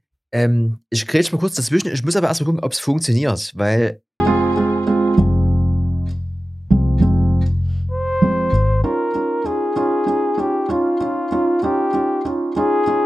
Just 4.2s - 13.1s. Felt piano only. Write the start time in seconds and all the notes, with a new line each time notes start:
4.26 G#3 C4 F4
4.57 G#3 C4 F4
4.87 G#3 C4 F4
5.18 F3 G#3 C4
6.70 F3 G#3 C4
7.00 F3 G#3 C4
8.22 F3 G#3 C4
8.84 C#4 D#4 F4
9.15 C#4 D#4 F4
9.44 C#4 D#4 F4
9.76 C#4 D#4 F4
10.06 C#4 D#4 F4
10.38 C#4 D#4 F4
10.69 C#4 D#4 F4
11.00 C#4 D#4 F4
11.32 C#4 D#4 F4
11.63 C#4 D#4 F4
11.94 C#4 D#4 F4
12.25 C#4 D#4 F4
12.56 C#4 D#4 F4
12.87 C#4 D#4 F4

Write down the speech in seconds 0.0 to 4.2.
Ähm, ich grätsch mal kurz dazwischen. Ich muss aber erstmal gucken, ob es funktioniert, weil